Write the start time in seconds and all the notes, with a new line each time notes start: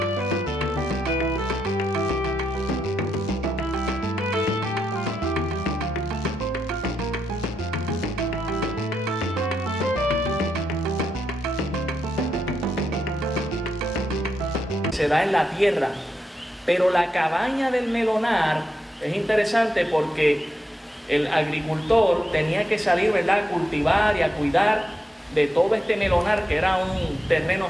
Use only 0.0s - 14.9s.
Already playing: G2 F3 F4 D5 F5
0.01 high bongo, high conga, high timbale, long guiro, claves
0.16 B3 B4 D5, high bongo, high conga
0.31 F3 F4 F5, high bongo, high conga, high timbale, low timbale, short guiro
0.46 D2 B3 A4 B4 D5, high bongo, short guiro
0.61 high bongo, high conga, low conga, high timbale, long guiro, claves
0.76 B3 G4 B4 D5, high bongo, high conga, low conga
0.90 C2, high bongo, low bongo, high conga, high timbale, low timbale, short guiro
1.05 E3 E4 B4 E5, high conga, high timbale, short guiro, claves
1.20 E3 E4 E5, high bongo, high conga, long guiro
1.35 G3 G4 A4 B4, high bongo, high conga
1.50 high bongo, high conga, high timbale, low timbale, short guiro, claves
1.65 G2 G3 G4 B4, high bongo, high conga, high timbale, short guiro
1.80 high bongo, high conga, long guiro
1.95 E3 E4 E5, high bongo, high timbale, claves
2.09 C2, high bongo, low bongo, high conga, high timbale, low timbale, short guiro
2.24 E3 E4 E5, high timbale, short guiro
2.39 high bongo, high conga, high timbale, long guiro, claves
2.54 G3 G4 B4, high bongo, high conga
2.69 E3 E4 E5, high bongo, high conga, high timbale, short guiro
2.84 G2 G3 G4 B4, high bongo, short guiro
2.99 high bongo, high conga, low conga, low timbale, long guiro, claves
3.13 G3 G4 B4, high bongo, high conga, low conga
3.28 C2, low bongo, high conga, low timbale, short guiro
3.43 E3 E4 E5, low bongo, high conga, low timbale, short guiro, claves
3.58 E3 E4 E5, high bongo, high conga, long guiro
3.73 G3 G4 G5, high conga, high timbale
3.88 high bongo, high conga, high timbale, low timbale, short guiro, claves
4.02 G2 A3 A4 A5, high conga, short guiro
4.18 B4, high bongo, high conga, high timbale, long guiro
4.32 E4 A4 E5 E6, high conga, high timbale, claves
4.47 A2, high bongo, low bongo, high conga, low timbale, short guiro
4.62 A3 G4 A4 A5, high conga, high timbale, short guiro
4.77 high bongo, high conga, high timbale, long guiro, claves
4.92 G3 F4 G4 G5, high bongo, high conga
5.06 E4, high bongo, high conga, high timbale, low timbale, short guiro
5.21 E2 E3 E4 G4 E5, high conga, short guiro
5.36 high bongo, high conga, low conga, high timbale, long guiro, claves
5.51 G3 G4 G5, high bongo, high conga, high timbale
5.66 D2, high bongo, low bongo, high conga, low timbale, short guiro
5.81 F3 F4 F5, high bongo, high conga, high timbale, short guiro, claves
5.96 F3 F4 F5, high bongo, high conga, long guiro
6.10 A3 A4 A5, high conga, high timbale
6.25 high bongo, high conga, high timbale, low timbale, short guiro, claves
6.40 A1 C4 C5 C6, high conga, short guiro
6.55 high bongo, high conga, high timbale, long guiro
6.69 F4 F5 F6, high conga, high timbale, claves
6.84 A#1, high bongo, low bongo, high conga, low timbale, short guiro
6.99 A#3 A#4 A#5, high conga, high timbale, short guiro
7.14 high bongo, high conga, high timbale, long guiro, claves
7.29 G#3 G#4 G#5, high bongo, high conga
7.43 high bongo, high conga, high timbale, low timbale, short guiro
7.59 F2 F3 F4 F5, high conga, short guiro
7.73 high bongo, high conga, low conga, high timbale, long guiro, claves
7.88 G#3 G#4 G#5, high bongo, high conga, low conga, high timbale
8.03 A1, high bongo, low bongo, high conga, low timbale, short guiro
8.18 E3 E4 E5, high bongo, high conga, high timbale, short guiro, claves
8.33 E3 E4 E5, high bongo, high conga, long guiro
8.47 G3 G4 G5, high conga, high timbale
8.62 high bongo, high conga, high timbale, low timbale, short guiro, claves
8.77 A2 A3 A4 A5, high conga, short guiro
8.92 B4, high bongo, high conga, high timbale, long guiro
9.07 E4 A4 E5 E6, high conga, high timbale, claves
9.21 F#2, high bongo, low bongo, high conga, low timbale, short guiro
9.36 C4 F#4 C5 C6, high conga, high timbale, short guiro
9.51 high bongo, high conga, high timbale, long guiro, claves
9.66 A3 A4 A5, high bongo, high conga
9.80 C5, high bongo, high conga, high timbale, low timbale, short guiro
9.95 B1 D#3 D#4 D5 D#5, high conga, short guiro
10.10 high bongo, high conga, low conga, high timbale, long guiro, claves
10.25 D2 G3 G4 G5, high bongo, high conga, low conga, high timbale
10.40 E2, high bongo, low bongo, high conga, low timbale, short guiro
10.55 E3 E4 E5, high bongo, high conga, high timbale, short guiro, claves
10.70 E3 E4 E5, high bongo, high conga, long guiro
10.85 G3 G4 G5, high conga, high timbale
10.99 high bongo, high conga, high timbale, low timbale, short guiro, claves
11.14 B1 B3 B4 B5, high conga, short guiro
11.29 high bongo, high conga, high timbale, long guiro
11.44 E4 E5 E6, high conga, high timbale, claves
11.58 D2, high bongo, low bongo, high conga, low timbale, short guiro
11.73 C4 C5 C6, high conga, high timbale, short guiro
11.88 high bongo, high conga, high timbale, long guiro, claves
12.03 A3 A4 A5, high bongo, high conga
12.18 high bongo, high conga, high timbale, short guiro
12.32 G1 F3 F4 F5, high conga, high timbale, short guiro
12.47 high bongo, high conga, low conga, high timbale, long guiro, claves
12.62 B3 B4 B5, high bongo, high conga, low timbale
12.77 D2, high bongo, low bongo, high conga, low timbale, short guiro
12.92 F3 F4 F5, high bongo, low timbale, short guiro, claves
13.07 F3 F4 F5, high bongo, high conga, long guiro
13.22 A3 A4 C5, high timbale
13.36 high bongo, high conga, high timbale, low timbale, short guiro, claves
13.51 A1 F3 F4 F5, high conga, short guiro
13.66 high bongo, high conga, high timbale, long guiro
13.80 A3 A4 C5, high conga, high timbale, claves
13.95 C2, high bongo, low bongo, high conga, low timbale, short guiro
14.10 G3 G4 B4, high conga, high timbale, short guiro
14.25 high bongo, high conga, high timbale, long guiro, claves
14.40 E3 E4 E5, high bongo, high conga
14.55 high bongo, high conga, high timbale, low timbale, short guiro
14.69 G2 G3 G4 B4, high conga, short guiro
14.84 E3 E4 E5, high bongo, high conga, low conga, high timbale, long guiro, claves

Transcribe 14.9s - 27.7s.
se da en la tierra. Pero la cabaña del melonar es interesante porque el agricultor tenía que salir, ¿verdad?, a cultivar y a cuidar de todo este melonar, que era un terreno